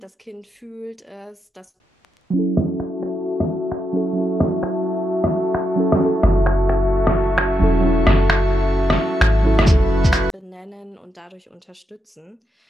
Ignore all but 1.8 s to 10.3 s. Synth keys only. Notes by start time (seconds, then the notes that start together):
2.30 F#3 C#4
2.36 E4 A4
3.93 F#3 C#4 E4 A4
4.13 F#3 C#4
4.19 E4 A4
5.76 F#3 C#4 E4
5.80 A4
5.97 F#3 C#4
6.02 E4 A4
7.59 F#3 C#4 E4
7.63 A4
7.80 F#3 C#4
7.86 E4 A4
9.43 F#3 C#4 E4 A4
9.63 F#3 C#4
9.69 E4 A4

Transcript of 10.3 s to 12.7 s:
benennen und dadurch unterstützen.